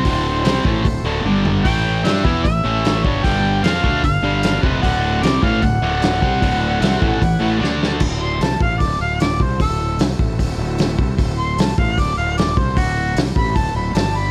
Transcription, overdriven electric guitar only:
X:1
M:4/4
L:1/8
Q:1/4=151
K:Dmix
V:1 name="Overdriven electric guitar" clef=bass
[D,,A,,D,]2 [C,G,C] [A,,E,A,] [D,,A,,] [D,,A,,D,] [G,,D,G,]2 | [A,,E,A,]2 [G,DG] [E,B,E] [A,,E,] [A,,E,A,]2 [G,,D,G,] | [G,,D,G,]2 [=F,C=F] [D,A,D] [G,,D,] [G,,D,G,]2 [=F,,C,F,] | [D,,A,,D,]2 [C,G,C] [A,,E,A,] [D,,A,,] [D,,A,,D,]2 [C,G,C] |
[D,,A,,D,]2 [C,G,C] [A,,E,A,] [A,,E,] [A,,E,A,] [D,A,D]2 | z8 | z8 | z8 |
z8 |]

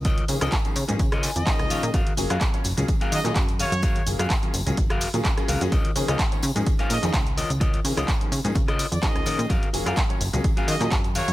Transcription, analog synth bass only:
X:1
M:4/4
L:1/16
Q:"Swing 16ths" 1/4=127
K:Db
V:1 name="Analog synth bass" clef=bass
D,, z D, D,, z2 D, A,, D,2 z F,, z D,, B,, B,, | G,, z G,,, G,, z2 G,,, D,, z2 E, B,, G,,2 z G,,- | G,, z G,,, G,, z2 G,,, D,, G,,,2 z B,, z2 D,, G,, | D,, z D, D,, z2 D, A,, z2 B,, F,, D,,2 z D,,- |
D,, z D, D,, z2 D, A,, D,2 z F,, z D,, B,, B,, | G,, z G,,, G,, z2 G,,, D,, z2 E, B,, G,,2 z G,, |]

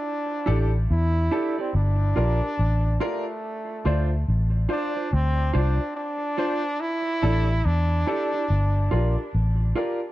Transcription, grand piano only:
X:1
M:4/4
L:1/16
Q:"Swing 16ths" 1/4=71
K:Dm
V:1 name="Grand piano"
z2 [DGA] z3 [DGA] z3 [FGB] [GB] z2 [FGB] z | z2 [DFc] z3 [DFc] z3 [DFc] [Fc] z2 [DFc] z | z2 [DGA] z3 [DGA] z3 [FGB] [GB] z2 [FGB] z |]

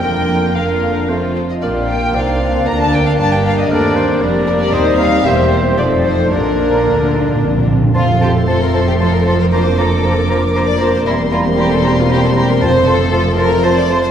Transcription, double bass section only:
X:1
M:3/4
L:1/8
Q:1/4=116
K:Bb
V:1 name="Double bass section" clef=bass
F,,,4- F,,, z | B,,,2 C,,2 D,,2 | G,,,2 E,,2 F,,,2 | E,,2 =E,,,2 F,,,2 |
B,,,2 D,,2 C,,2 | [K:F] F,,,6- | F,,,6 | E,,,6 |
F,,,6 |]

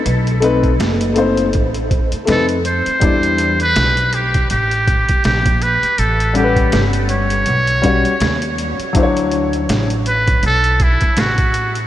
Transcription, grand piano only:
X:1
M:4/4
L:1/8
Q:"Swing 16ths" 1/4=81
K:Ephr
V:1 name="Grand piano"
z [A,C^DB] z [A,CDc] z2 [A,CDB] z | [G,DEd] z6 z | z [G,^CAB^f]3 z [G,C^F^c] z2 | [^F,DEc^c]3 z4 z |]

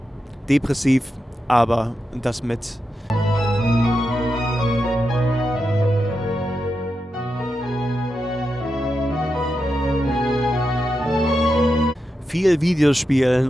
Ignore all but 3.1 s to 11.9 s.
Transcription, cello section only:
X:1
M:2/4
L:1/8
Q:1/4=122
K:B
V:1 name="Cello section" clef=bass
G,,2 A,,2 | B,,2 A,,2 | B,,2 G,,2 | F,,3 z |
B,,4 | B,,2 C,2 | D,2 C,2 | B,,4 |
[K:Bmix] D,,4 |]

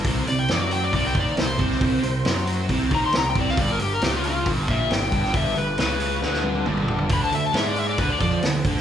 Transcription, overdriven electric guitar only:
X:1
M:4/4
L:1/8
Q:1/4=136
K:C
V:1 name="Overdriven electric guitar" clef=bass
C, C, ^F,2 C, _E, C, C, | C, C, ^F,2 C, _E, C, C, | G,, G,, ^C,2 G,, _B,, G,, G,, | G,, G,, ^C,2 D,2 G,,2 |
D, D, _A,2 D, F, D, D, |]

